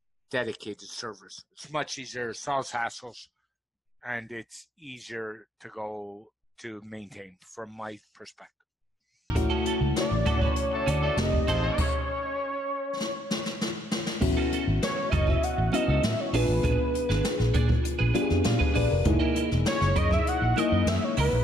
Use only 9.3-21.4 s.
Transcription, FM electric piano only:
9.35 A3 C#4 E4 F#4
9.96 C#3 A3 E4 F#4
11.17 A3 C4 D#4 G4
14.21 B3 C#4 E4 F#4
15.73 B3 C#4 E4 F#4
16.33 B3 D4 F4 G#4
18.14 B3 D4 F4 G4
18.22 G#4
18.45 D5 F5
18.76 B4 D5
18.91 A#4
19.06 G#3 D#4 E4 G#4
19.12 A#3
20.56 A#3 D#4 E4 G#4

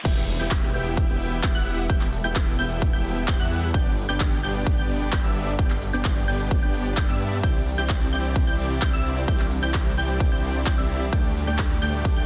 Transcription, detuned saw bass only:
0.05 E1
0.40 E1
0.74 E1
1.09 E1
1.43 E1
1.55 E1
1.90 E1
2.24 E1
2.59 E1
2.93 E1
3.28 E1
3.40 E2
3.74 G1
4.09 G1
4.43 G1
4.78 G1
5.13 G1
5.24 G1
5.59 G1
5.93 G1
6.28 G1
6.63 G1
6.97 G1
7.09 G2
7.43 C2
7.78 C2
8.13 C2
8.47 C2
8.82 C2
8.93 C2
9.28 C2
9.63 C2
9.97 C2
10.32 C2
10.66 C2
10.78 C2
11.13 D2
11.47 D2
11.82 D2
12.17 D2

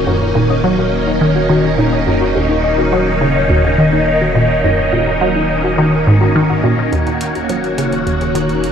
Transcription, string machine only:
Already playing: D#3 A#3 C#4 D#4
6.93 D#3 A#3 C#4 F#4

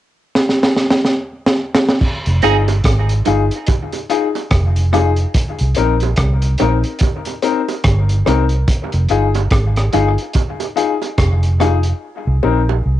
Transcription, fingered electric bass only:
2.27 F1
2.44 G1
2.85 G#1
3.27 G1
4.52 F1
5.61 C2
5.78 A#1
6.18 C2
6.61 A#1
7.85 G1
8.27 C2
8.94 F1
9.11 G1
9.52 G#1
9.94 G1
11.19 F1
12.27 C2
12.44 A#1
12.86 C2

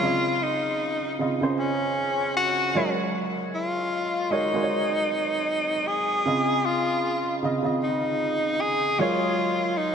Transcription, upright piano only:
0.03 C#3 C4 F4 D#5
1.19 C#3 C4 F4 D#5
1.41 C#3 C#4 F4 C5
2.75 F#3 G#3 A#4 C#5
4.30 G#3 F#4 A#4 C#5
4.54 G#3 F#4 A#4 C5
4.63 C#5
6.26 C#3 C4 F4 D#5
7.43 C#3 C4 F4 D#5
7.63 C#3 C4 F4 D#5
8.99 F#3 G#3 A#4 C#5

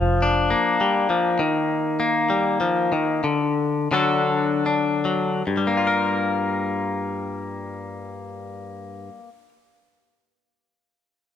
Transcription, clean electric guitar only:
Already playing: F3
0.22 D4
0.50 A#3
0.81 G3
1.10 F3
1.39 D#3
2.00 A#3
2.30 G3
2.61 F3
2.92 D#3
3.24 D3
3.91 D3 F#3 D4 F#4 A4
4.66 D4
5.05 F#3
5.47 G2
5.57 G3
5.67 A#3
5.77 F4
5.87 A#4

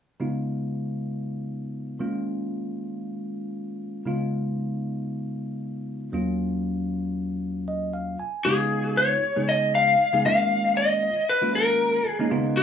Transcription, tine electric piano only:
0.20 C#3 G#3 B3 D#4 F4
1.99 D#3 G#3 A#3 C#4 F4
4.05 C#3 G#3 B3 D#4 F4
6.12 D#2 F#3 A#3 C#4 F4
7.68 D#5
7.94 F5
8.20 G#5
8.45 C#3 G#3 B3 D#4 F4
9.36 C#3 G#3 B3 D#4 G#4
10.13 C#3 G#3 B3 D#4 G#4
10.25 D#3 G#3 A#3 C#4 F4
11.41 D#3 G#3 A#3 C#4 F4
12.19 D#3 G#3 A#3 C#4 D#4
12.30 C#3 G#3 B3 D#4 F4

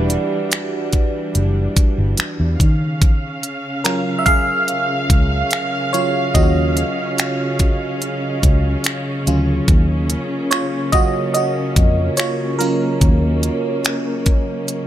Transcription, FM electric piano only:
Already playing: G3 D4 F#4 G4 B4 D5 E5
3.84 F#3 C#4 F4 A#4
4.19 E5
4.26 G#4 F5
5.93 F#3 C#4 F4 C#5
6.34 F#3 C#4 F4 F#4 D#5
9.27 F#3 C#4 F4
10.51 F4 C#5
10.92 F#3 C#4 F4 F#4 D#5
11.34 F#4 D#5
12.17 F4 C#5
12.59 F#3 C#4 F4 A#4

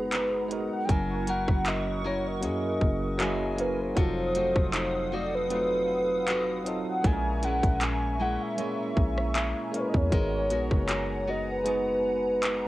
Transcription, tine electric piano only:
Already playing: G#3 B3 D#4 F#4 B4
0.49 G#3 B3 D#4 F#4
0.53 A#4
0.87 F#3 A#3 C#4 E4
0.91 A#4
2.41 F#3 A#3 C#4 E4
2.45 G#4
3.18 F#3 A#3 C#4 E4
3.22 G#4
3.56 F#3 A#3 C#4 E4
3.60 A#4
3.95 F#3 C4 D#4 F4
3.99 A4
5.48 F#3 C4 D#4 F4
5.53 B4
6.64 F#3 C4 D#4 F4
6.68 A4
7.02 G#3 A#3 C#4 E4
7.07 G#4
7.13 A#4
8.56 G#3 A#3 C#4 E4
8.60 C#5
9.72 G#3 A#3 C#4 E4
9.76 A#4
10.10 G#3 B3 D#4 F#4
10.14 A#4
11.64 G#3 B3 D#4 F#4
11.68 G#4

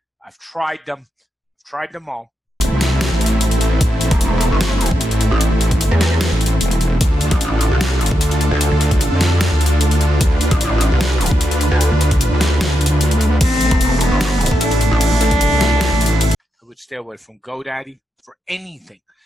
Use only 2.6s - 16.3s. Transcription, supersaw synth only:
Already playing: A3 C4 E4
7.01 D3 D4 F4 A4
10.21 B4
13.41 C3 A3 E4

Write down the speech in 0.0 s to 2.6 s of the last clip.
I've tried them. I've tried them all.